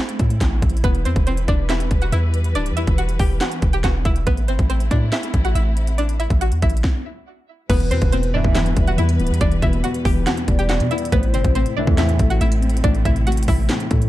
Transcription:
Already playing: A3 C4 E4 E5
0.09 closed hi-hat
0.19 A2, kick, closed hi-hat
0.30 closed hi-hat
0.41 A1, kick, snare, clap, closed hi-hat
0.62 A1, kick, closed hi-hat
0.70 closed hi-hat
0.77 closed hi-hat
0.84 E1 E3 G3 B3 B4, kick, closed hi-hat
0.95 closed hi-hat
1.05 E2 C4 C5, closed hi-hat
1.16 E1, kick, closed hi-hat
1.27 C4 C5, closed hi-hat
1.37 closed hi-hat
1.48 E1 D4 D5, kick, closed hi-hat
1.69 E4 E5, snare, clap, closed hi-hat
1.80 closed hi-hat
1.91 E1, kick, closed hi-hat
2.02 F#4 F#5, closed hi-hat
2.12 E2 E4 E5, closed hi-hat
2.34 closed hi-hat
2.44 closed hi-hat
2.55 D1 D4 D5, closed hi-hat
2.66 closed hi-hat
2.71 E2
2.77 E4 E5, closed hi-hat
2.87 E1, kick, closed hi-hat
2.98 F#4 F#5, closed hi-hat
3.09 closed hi-hat
3.19 E1 G4 G5, kick, open hi-hat
3.41 F#4 F#5, snare, clap, closed hi-hat
3.52 closed hi-hat
3.62 E1, kick, closed hi-hat
3.73 G4 G5, closed hi-hat
3.84 E1 F#4 F#5, kick, snare, clap, closed hi-hat
4.05 E1 E4 E5, kick, closed hi-hat
4.16 closed hi-hat
4.27 A1 A3 B3 C4 E4 B4, kick, closed hi-hat
4.37 closed hi-hat
4.48 G1 C4 C5, closed hi-hat
4.59 A1, kick, closed hi-hat
4.70 C4 C5, closed hi-hat
4.80 closed hi-hat
4.91 A2 D4 D5, kick, closed hi-hat
5.12 E4 E5, snare, clap, closed hi-hat
5.23 closed hi-hat
5.34 A1, kick, closed hi-hat
5.45 F#4 F#5, closed hi-hat
5.55 A1 E4 E5, closed hi-hat
5.77 closed hi-hat
5.87 closed hi-hat
5.98 D4 D5, closed hi-hat
6.09 closed hi-hat
6.20 E4 E5, closed hi-hat
6.30 A1, kick, closed hi-hat
6.41 F#4 F#5, closed hi-hat
6.52 E2, closed hi-hat
6.62 A1 E4 E5, kick, closed hi-hat, open hi-hat
6.70 closed hi-hat
6.77 closed hi-hat
6.84 kick, snare
7.70 E1 E2 E3 G3 B3 E4 B4, kick, closed hi-hat, crash
7.80 closed hi-hat
7.91 E2 B2 C4 C5, closed hi-hat
8.02 E1, kick, closed hi-hat
8.12 E2 C4 C5, closed hi-hat
8.23 closed hi-hat
8.33 B1 G2 E3 D4 D5 E5
8.44 E1, kick
8.55 E2 E4 E5, snare, clap, closed hi-hat
8.66 closed hi-hat
8.77 E1 G3, kick, closed hi-hat
8.87 F#4 F#5, closed hi-hat
8.98 E2 E4 E5, closed hi-hat
9.09 closed hi-hat
9.19 D1 B3, closed hi-hat
9.27 E2, closed hi-hat
9.34 closed hi-hat
9.41 E1 E2 D4 D5, kick, closed hi-hat
9.52 closed hi-hat
9.62 E1 B2 E4 E5, kick, closed hi-hat
9.73 closed hi-hat
9.84 E2 F#4 F#5, closed hi-hat
9.94 closed hi-hat
10.05 E1 E3 G4 G5, kick, open hi-hat
10.27 E2 F#4 F#5, snare, clap, closed hi-hat
10.37 closed hi-hat
10.48 E1 G3 D5, kick, closed hi-hat
10.59 G4 G5, closed hi-hat
10.69 E2 F#4 F#5, snare, clap, closed hi-hat
10.80 B2, closed hi-hat
10.91 B3 E4 E5, closed hi-hat
10.98 closed hi-hat
11.05 closed hi-hat
11.12 A1 A2 A3 B3 C4 B4 C5, kick, closed hi-hat
11.23 closed hi-hat
11.33 G1 C3 C4 C5, closed hi-hat
11.44 A1, kick, closed hi-hat
11.55 A2 C4 C5, closed hi-hat
11.66 closed hi-hat
11.77 C2 A2 E3 D4 D5 E5
11.87 E2, kick
11.98 A2 E4 E5, snare, clap, closed hi-hat
12.09 closed hi-hat
12.19 A1 A3, kick, closed hi-hat
12.30 F#4 F#5, closed hi-hat
12.41 A1 A2 E4 E5, closed hi-hat
12.52 closed hi-hat
12.62 C4, closed hi-hat
12.70 closed hi-hat
12.77 closed hi-hat
12.84 A1 A2 D4 D5, kick, closed hi-hat
12.95 closed hi-hat
13.05 A1 C3 E4 E5, kick, closed hi-hat
13.16 closed hi-hat
13.27 A2 F#4 F#5, closed hi-hat
13.32 closed hi-hat
13.37 closed hi-hat
13.43 closed hi-hat
13.48 A1 E3 E4 E5, kick, open hi-hat
13.69 A2, snare, clap, closed hi-hat
13.80 closed hi-hat
13.91 A2 A3, kick, closed hi-hat
14.02 closed hi-hat

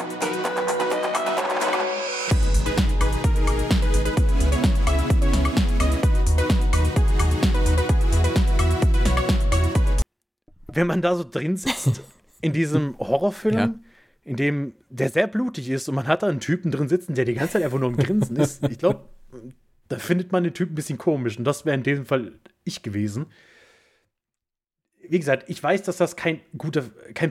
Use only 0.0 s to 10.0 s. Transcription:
Already playing: B2 D#3 F#3 B3 D#4 F#4 B4, riser
0.10 closed hi-hat
0.20 B3 D#4 F#4 A#4 B4, clap, open hi-hat
0.33 closed hi-hat
0.44 B2 E3 B3 D#4 F#4 B4, kick, clap, closed hi-hat
0.57 clap, closed hi-hat
0.68 E2, clap, open hi-hat
0.80 D#4 F#4 B4, clap, closed hi-hat
0.90 B3 D#4 F#4 B4 D#5, kick, clap, closed hi-hat
1.03 clap, closed hi-hat
1.15 E2 E5, clap, open hi-hat, high woodblock
1.26 D#4 F#4 B4, clap, closed hi-hat
1.37 B3 D#4 F#4 B4 C#5, kick, clap, closed hi-hat, reverse cymbal
1.44 clap
1.50 clap, closed hi-hat
1.55 clap
1.60 B3 D#4 F#4 B4, clap, open hi-hat
1.67 clap
1.73 clap, closed hi-hat, high woodblock
1.79 clap
2.08 B4
2.31 B2 D#3 G#3 D#4 G#4 B4, kick, closed hi-hat, crash, impact
2.43 closed hi-hat
2.54 G#1, open hi-hat
2.66 D#4 G#4 B4, closed hi-hat
2.78 kick, snare, closed hi-hat
2.89 closed hi-hat
3.01 G#1 D#4 G#4 B4, open hi-hat, high woodblock
3.13 closed hi-hat
3.24 D#4 G#4 A#4, kick, closed hi-hat
3.36 closed hi-hat
3.47 G#1, open hi-hat, high woodblock
3.59 closed hi-hat
3.71 kick, snare, closed hi-hat
3.82 D#4 G#4 B4, closed hi-hat
3.94 G#1, open hi-hat
4.05 D#4 G#4 B4, closed hi-hat
4.17 C#3 E3 G#3 B3 C#4 E4 G#4 B4, kick, closed hi-hat
4.29 closed hi-hat
4.40 C#2, open hi-hat
4.52 B3 C#4 E4 G#4 C#5, open hi-hat
4.64 kick, snare, closed hi-hat
4.75 closed hi-hat
4.87 C#2 B3 C#4 E4 G#4 E5, open hi-hat, high woodblock
4.99 closed hi-hat
5.10 kick, closed hi-hat
5.22 B3 C#4 E4 G#4 C#5, closed hi-hat
5.33 C#2, snare, open hi-hat
5.45 closed hi-hat, high woodblock
5.57 kick, snare, closed hi-hat
5.69 closed hi-hat
5.80 C#2 B3 C#4 E4 G#4 D#5, open hi-hat, high woodblock
5.92 closed hi-hat
6.03 B2 D#3 F#3 D#4 F#4 B4, kick, closed hi-hat
6.15 closed hi-hat
6.26 D#2, open hi-hat
6.38 D#4 F#4 B4, closed hi-hat
6.50 kick, snare, closed hi-hat
6.61 closed hi-hat
6.73 D#2 D#4 F#4 B4, open hi-hat, high woodblock
6.85 closed hi-hat
6.96 D#4 F#4 G#4, kick, closed hi-hat
7.08 closed hi-hat
7.19 D#2, open hi-hat, high woodblock
7.31 closed hi-hat
7.43 kick, snare, closed hi-hat
7.54 D#4 F#4 B4, closed hi-hat
7.66 D#2, open hi-hat
7.77 D#4 F#4 B4, closed hi-hat
7.89 E3 E4 F#4 G#4, kick, closed hi-hat
8.01 closed hi-hat
8.12 E2, open hi-hat
8.24 E4 F#4 B4, open hi-hat
8.36 kick, snare, closed hi-hat
8.47 closed hi-hat
8.59 E2 E4 F#4 E5, open hi-hat, high woodblock
8.71 closed hi-hat
8.82 kick, closed hi-hat
8.94 E4 F#4 B4, closed hi-hat
9.05 B1 E4 F#4 C#5, snare, open hi-hat
9.17 E4 F#4 C#5, closed hi-hat, high woodblock
9.29 kick, snare, closed hi-hat
9.40 closed hi-hat
9.52 E2 E4 F#4 C#5, open hi-hat, high woodblock
9.64 closed hi-hat
9.75 D#3 G#3 D#4 G#4 B4, kick, closed hi-hat
9.87 closed hi-hat
9.98 G#1, open hi-hat, ride

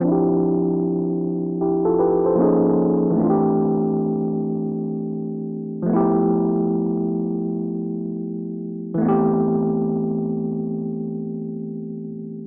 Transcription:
Already playing: F3
0.01 C4 D4
0.08 E4 G4
1.61 E4 G4
1.85 F4 A4
1.99 G4 B4
2.26 A4 C5
2.35 F3 A#3 C#4
2.41 D#4 G#4
3.10 E3 A3
3.16 C4 D4
3.23 F4
3.30 G4
5.82 F3 A3
5.89 B3 E4
5.96 G4
8.94 E3 A3
9.01 B3 C4
9.08 G4

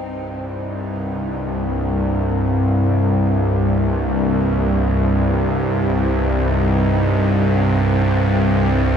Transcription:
Already playing: C2 G2 D#4
0.52 D#4
1.54 A#3
2.45 C#4
2.51 C4
3.52 A#3
5.50 C4
6.48 D#4
7.47 C4
8.44 C4

